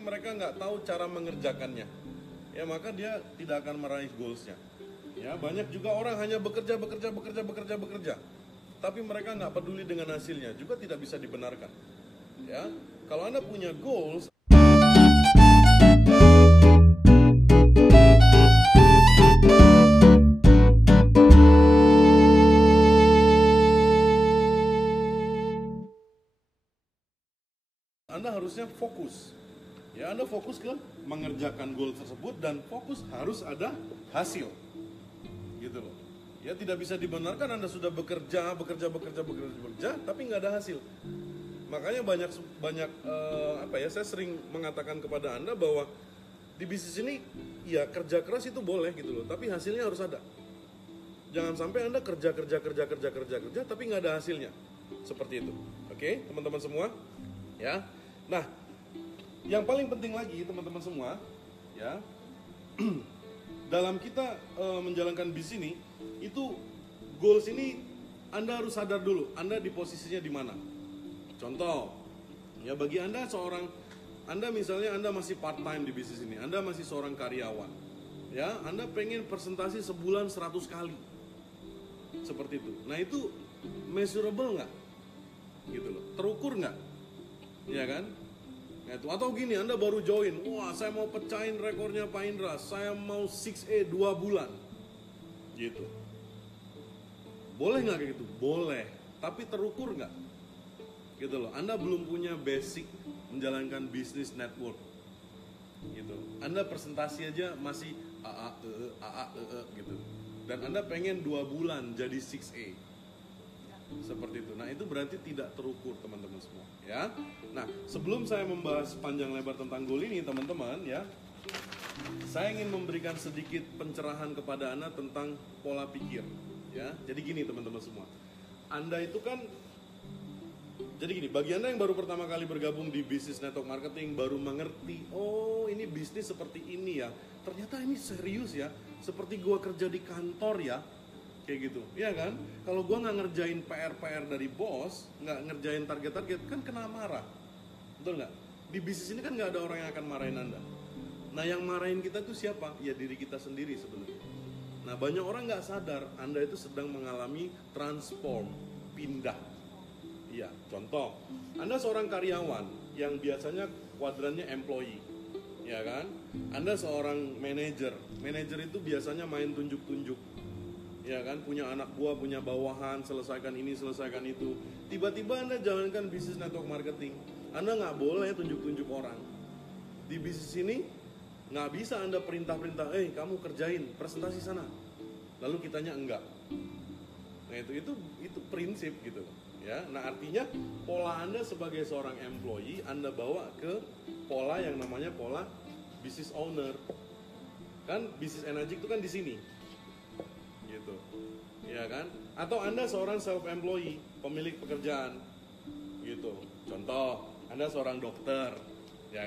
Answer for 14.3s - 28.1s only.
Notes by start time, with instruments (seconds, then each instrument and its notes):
14.51 upright bass D2, steel-string acoustic guitar D3 F#3 A3 C#4 F#4, violin D5
14.82 violin F#5
14.95 steel-string acoustic guitar D3 F#3 A3 C#4 F#4
15.25 violin G5
15.35 upright bass A1, steel-string acoustic guitar D3 F#3 A3 C#4 F#4, violin A5
15.65 violin F#5
15.80 steel-string acoustic guitar D3 F#3 A3 C#4 F#4, violin E5
16.06 steel-string acoustic guitar A3 C#4 F#4
16.10 violin D5
16.19 upright bass E2, steel-string acoustic guitar E3 B3 D4 G#4
16.62 steel-string acoustic guitar E3 B3 D4 G#4
17.05 upright bass B1, steel-string acoustic guitar E3 B3 D4 G#4
17.49 steel-string acoustic guitar E3 B3 D4 G#4
17.76 steel-string acoustic guitar B3 D4 G#4
17.90 upright bass A1, steel-string acoustic guitar C#3 E3 A3 C#4 G4, violin E5
18.21 violin F#5
18.32 steel-string acoustic guitar C#3 E3 A3 C#4 G4
18.65 violin G5
18.75 upright bass E1, steel-string acoustic guitar C#3 E3 A3 C#4 G4, violin A5
19.07 violin B5
19.17 steel-string acoustic guitar C#3 E3 A3 C#4 G4
19.22 violin A5
19.42 steel-string acoustic guitar A3 C#4 G4
19.49 violin D5
19.59 upright bass D2, steel-string acoustic guitar D3 F#3 A3 D4 F#4 B4
20.01 steel-string acoustic guitar D3 F#3 A3 D4 F#4 B4
20.44 upright bass A1, steel-string acoustic guitar D3 F#3 A3 D4 F#4 B4
20.87 steel-string acoustic guitar D3 F#3 A3 D4 F#4 B4
21.15 steel-string acoustic guitar A3 D4 F#4 B4
21.29 upright bass D2, steel-string acoustic guitar D3 F#3 A3 D4 F#4 B4, violin A4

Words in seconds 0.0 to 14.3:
mereka nggak tahu cara mengerjakannya. Ya, maka dia tidak akan meraih goalsnya. Ya, banyak juga orang hanya bekerja, bekerja, bekerja, bekerja, bekerja. Tapi mereka nggak peduli dengan hasilnya, juga tidak bisa dibenarkan. Ya, kalau Anda punya goals,